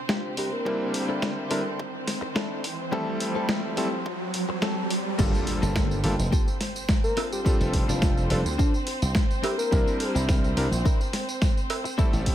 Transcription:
Already playing: C4 C5, riser
0.09 D4 F4 G4, kick, snare
0.37 C4 D4 E4 G4 A#4, open hi-hat
0.53 A#4
0.65 G3 A#3 C4 D4 E4, kick
0.94 muted clean electric guitar stroke, open hi-hat
1.08 C4 D4 E4 A4
1.22 kick, snare
1.50 G3 C4 D4 E4 A4 A#4, open hi-hat
1.79 kick
2.07 muted clean electric guitar stroke, snare, open hi-hat
2.21 muted clean electric guitar stroke
2.35 C4 D4 E4 A4, kick, snare
2.64 open hi-hat
2.92 G3 A3 C4 E4 G4 A4, kick
3.20 muted clean electric guitar stroke, open hi-hat
3.35 C4 G4 A4
3.49 kick, snare
3.77 G3 A3 C4 E4 G4 A4 C5, open hi-hat
4.06 kick
4.34 muted clean electric guitar stroke, open hi-hat
4.49 muted clean electric guitar stroke
4.62 C4 G4 A4, kick, snare
4.90 open hi-hat
5.18 G1 G3 A#3 C4 D4 F4 G4 A4 C5, kick, crash, tambourine, impact
5.34 tambourine
5.47 open hi-hat
5.62 G1 A#3 F4 G4 A4, tambourine
5.76 kick, snare, tambourine
5.91 tambourine
6.03 G1 G3 A#3 D4 F4 A4, open hi-hat
6.19 F1, tambourine
6.32 A#3 F4 G4 A4, kick, tambourine
6.48 tambourine
6.61 muted clean electric guitar stroke, snare, open hi-hat
6.76 tambourine
6.89 kick, snare, tambourine
7.04 A#4, tambourine
7.17 C4 D4 F4 A4, open hi-hat, cowbell
7.32 G4, tambourine
7.45 G3 C4 D4 F4 G4 A4, muted slap bass stroke, kick, tambourine
7.61 F1, tambourine
7.73 kick, open hi-hat
7.88 F1 C4 D4 F4 A4, tambourine
8.02 kick, snare, tambourine
8.17 tambourine
8.30 F1 G3 C4 D4 F4 A4, open hi-hat
8.45 D2, tambourine
8.58 C4 D4 F4 A4, kick, tambourine
8.74 tambourine
8.87 muted clean electric guitar stroke, open hi-hat
9.02 C2, tambourine
9.15 kick, snare, tambourine
9.31 tambourine
9.43 C4 D4 E4 G4 A#4, open hi-hat, cowbell
9.58 A#4, tambourine
9.71 C2 G3 C4 D4 E4 A#4, kick, tambourine
9.87 tambourine
10.00 open hi-hat
10.15 C2 C4 D4 E4 C5, tambourine
10.29 kick, snare, tambourine
10.44 tambourine
10.57 C2 G3 C4 D4 E4 A#4, open hi-hat
10.71 A#1, tambourine
10.85 C4 D4 E4 A#4, kick, tambourine
11.01 tambourine
11.13 muted clean electric guitar stroke, snare, open hi-hat
11.29 tambourine
11.42 kick, snare, tambourine
11.57 tambourine
11.70 open hi-hat, cowbell
11.84 muted clean electric guitar stroke, tambourine
11.98 G3 A3 C4 E4 G4 A4, muted slap bass stroke, kick, tambourine
12.13 A1, tambourine
12.26 kick, open hi-hat

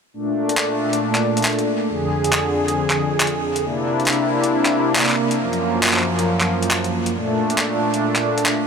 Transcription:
0.14 A#2 A3 D4
0.49 closed hi-hat
0.58 clap
0.93 closed hi-hat
1.15 clap, closed hi-hat
1.37 closed hi-hat
1.42 clap, closed hi-hat
1.45 closed hi-hat
1.50 closed hi-hat
1.52 closed hi-hat
1.59 closed hi-hat
1.89 F2 D3 G#4
2.24 closed hi-hat
2.33 clap
2.68 closed hi-hat
2.90 clap, closed hi-hat
3.20 clap, closed hi-hat
3.27 closed hi-hat
3.56 closed hi-hat
3.64 C3 A#3 D4 E4
4.00 closed hi-hat
4.05 clap, closed hi-hat
4.13 closed hi-hat
4.44 closed hi-hat
4.65 clap, closed hi-hat
4.96 clap, closed hi-hat
4.99 clap
5.02 clap
5.06 clap
5.09 clap, closed hi-hat
5.11 clap
5.13 clap
5.15 clap
5.31 closed hi-hat
5.39 F#2 F3
5.53 closed hi-hat
5.83 clap, closed hi-hat
5.87 clap
5.90 clap
5.93 clap
5.97 clap
5.99 clap
6.01 clap
6.03 clap
6.19 closed hi-hat
6.41 clap, closed hi-hat
6.63 closed hi-hat
6.71 clap
6.84 closed hi-hat
7.06 closed hi-hat
7.15 A#2 A3 D4
7.50 closed hi-hat
7.58 clap
7.94 closed hi-hat
8.16 clap, closed hi-hat
8.38 closed hi-hat
8.46 clap

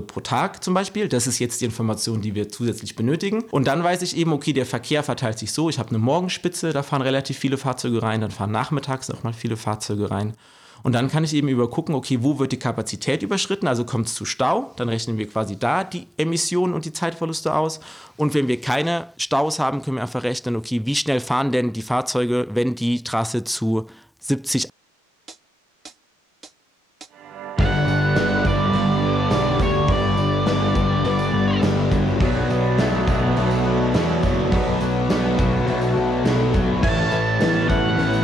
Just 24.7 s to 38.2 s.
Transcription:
25.28 closed hi-hat
25.85 closed hi-hat
26.43 closed hi-hat
27.01 closed hi-hat
27.58 G1 G2 D3 G3 B3 D4 G4 D5 F#5 B5, kick, open hi-hat, tambourine
27.87 G1, tambourine
28.02 tambourine
28.15 G1 G2 D3 G3 B3, snare, open hi-hat, tambourine
28.44 G1 G2 D3 G3 D5, kick, tambourine
28.73 G1 G2 D3 G3 B3, open hi-hat, tambourine
29.02 D3 G3
29.31 B1 G2 D3 G3, snare, open hi-hat, tambourine
29.60 D2 G2 D3 G3 C#5, kick, snare, tambourine
29.75 tambourine
29.88 G1 G2 D3 G3, kick, open hi-hat, tambourine
29.92 D5
30.17 G1, tambourine
30.33 tambourine
30.46 G1 G2 D3 G3 B3, snare, open hi-hat, tambourine
30.62 tambourine
30.75 G1 G2 D3 G3, kick, tambourine
31.04 G1 G2 D3 G3 B3, open hi-hat, tambourine
31.19 tambourine
31.33 G1 D3 G3
31.62 G1 G2 D3 G3, snare, open hi-hat, tambourine
31.91 G1 G2 D3 F#3 G3, kick, tambourine
32.07 tambourine
32.20 B1 B2 F#3 B3 D4 A4 D5, kick, open hi-hat, tambourine
32.50 B1 F#3, tambourine
32.65 tambourine
32.78 B1 B2 F#3 A3 B3, snare, open hi-hat, tambourine
32.94 tambourine
33.07 B1 B2 F#3 B3, kick, tambourine
33.36 B1 B2 F#3 A3 B3, open hi-hat, tambourine
33.51 tambourine
33.65 F#3 B3
33.94 E2 B2 F#3 B3, snare, open hi-hat, tambourine
34.23 F#1 B2 F#3 B3, kick, snare, tambourine
34.38 tambourine
34.52 B1 B2 F#3 B3, kick, open hi-hat, tambourine
34.66 tambourine
34.81 B1 F#3, tambourine
34.96 tambourine
35.09 B1 B2 F#3 A3 B3, snare, open hi-hat, tambourine
35.38 B1 B2 F#3 B3, kick, tambourine
35.53 tambourine
35.66 B1 B2 F#3 A3 B3, open hi-hat
35.81 tambourine
35.95 B1 F#3 B3, tambourine
36.00 F#3
36.10 tambourine
36.24 B1 B2 F#3 B3, snare, open hi-hat, tambourine
36.39 tambourine
36.53 B1 B2 F#3 B3, kick, tambourine
36.82 A1 A2 E3 A3 C#4 E4 C#5 E5 A5, kick, crash, tambourine
37.11 A1 E3, tambourine
37.27 tambourine
37.40 A1 A2 E3 A3 B3, snare, open hi-hat, tambourine
37.55 tambourine
37.69 A1 A2 E3 A3 F#5, kick, tambourine
37.98 A1 A2 E3 A3 B3, open hi-hat, tambourine
38.13 tambourine

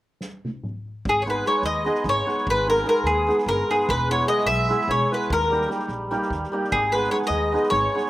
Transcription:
0.21 snare
0.45 high tom
0.63 mid tom
1.05 G#1 G#4, kick
1.21 C#5
1.26 G#3 B3 D#4 G#4 B4, snare
1.30 B4
1.44 G#3 B3 D#4 G#4 C#5, snare
1.62 D#2 D#5, snare
1.85 G#3 B3 D#4 G#4, snare
1.95 snare
2.04 G#1, kick, snare
2.09 C#5
2.26 G#3 B3 D#4 G#4, snare
2.38 snare
2.47 G#1 B4, kick
2.67 G#3 B3 D#4 G#4 A#4, snare
2.76 snare
2.84 G#3 B3 D#4 G#4 A#4, snare
2.89 A#4
2.95 snare
3.04 D#2 G#4, snare
3.27 G#3 B3 D#4 G#4, snare
3.38 snare
3.46 G1 A#4, kick, snare
3.69 G#3 B3 D#4 G#4, snare
3.80 snare
3.88 E1 B4, kick
4.09 G#3 B3 E4 G#4 C#5, snare
4.20 snare
4.26 G#3 B3 E4 G#4 D#5, snare
4.38 snare
4.45 B1 E5, snare
4.69 G#3 B3 E4 G#4, snare
4.80 snare
4.88 E1 C#5, kick, snare
5.11 G#3 B3 E4 G#4 B4, snare
5.22 snare
5.30 D#2 A#4, kick
5.42 snare
5.50 G3 A#3 D#4 G4, snare
5.61 snare
5.68 G3 A#3 D#4 G4, snare
5.79 snare
5.88 A#1, snare
6.11 G3 A#3 D#4 G4, snare
6.22 snare
6.30 D#2, kick, snare
6.43 snare
6.52 G3 A#3 D#4 G4
6.64 snare
6.72 G#1 G#4, kick
6.92 G#3 B3 D#4 G#4 B4, snare
7.04 snare
7.09 G#3 B3 D#4 G#4 C#5, snare
7.22 snare
7.27 D#2 D#5, snare
7.53 G#3 B3 D#4 G#4, snare
7.63 snare
7.70 G#1 C#5, kick, snare
7.94 G#3 B3 D#4 G#4, snare
8.06 snare

